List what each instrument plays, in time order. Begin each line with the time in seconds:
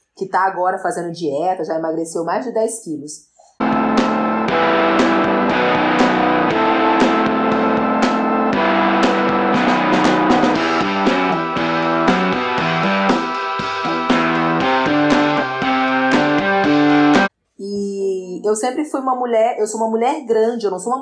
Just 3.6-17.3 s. Already playing: overdriven electric guitar A2 A3 C4 E4 A4, transistor combo organ A4 C5 E5
3.73 kick
3.97 snare, clap, crash
4.48 overdriven electric guitar G3 B3 E4 B4, transistor combo organ G4 B4 E5, kick, crash
4.99 snare, clap, crash
5.24 kick
5.49 overdriven electric guitar B2 D#3 F#3 B3 D#4 B4, transistor combo organ F#4 B4 D#5, kick, crash
5.75 kick
6.00 snare, clap, crash
6.49 overdriven electric guitar A2 A3 C4 E4 A4, transistor combo organ A4, kick, crash
6.53 transistor combo organ C5 E5
7.01 snare, clap, crash
7.26 kick
7.52 kick, crash
7.77 kick
8.02 snare, clap, crash
8.53 overdriven electric guitar G3 B3 E4 B4, transistor combo organ G4 B4 E5, kick, crash
9.03 snare, clap, crash
9.29 kick
9.52 overdriven electric guitar B2 D#3 F#3 B3, transistor combo organ F#4 B4 D#5, kick, snare
9.56 overdriven electric guitar D#4 B4
9.67 snare
9.92 snare
10.05 snare, clap
10.30 snare
10.43 snare
10.55 overdriven electric guitar E2 E3, transistor combo organ G4 B4 E5, kick, crash
10.81 overdriven electric guitar G2 G3, kick, crash
11.05 overdriven electric guitar F#2 F#3, snare, crash
11.31 overdriven electric guitar E2, crash
11.56 overdriven electric guitar E2 E3, kick, crash
11.82 crash
12.07 overdriven electric guitar F#2 F#3, snare, crash
12.32 overdriven electric guitar B2 B3, kick, crash
12.57 overdriven electric guitar E2 E3, kick, crash
12.83 overdriven electric guitar G2 G3, crash
13.08 overdriven electric guitar E2, snare, crash
13.34 crash
13.59 kick, crash
13.85 overdriven electric guitar E2, crash
14.09 overdriven electric guitar E2 E3, snare, crash
14.35 crash
14.60 overdriven electric guitar C3 C4, transistor combo organ G4 C5 G5, kick, crash
14.86 overdriven electric guitar D3 D4, kick, crash
15.11 overdriven electric guitar D3 D4, snare, clap, crash
15.37 overdriven electric guitar C3, crash
15.62 overdriven electric guitar C3 C4, kick, crash
15.88 crash
16.12 overdriven electric guitar D3 D4, snare, clap, crash
16.38 overdriven electric guitar G3 G4, kick, crash
16.64 overdriven electric guitar D3 D4, kick, crash
16.89 crash
17.14 overdriven electric guitar G3 G4, snare, clap, crash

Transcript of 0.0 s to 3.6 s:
que está agora fazendo dieta, já emagreceu mais de 10 quilos.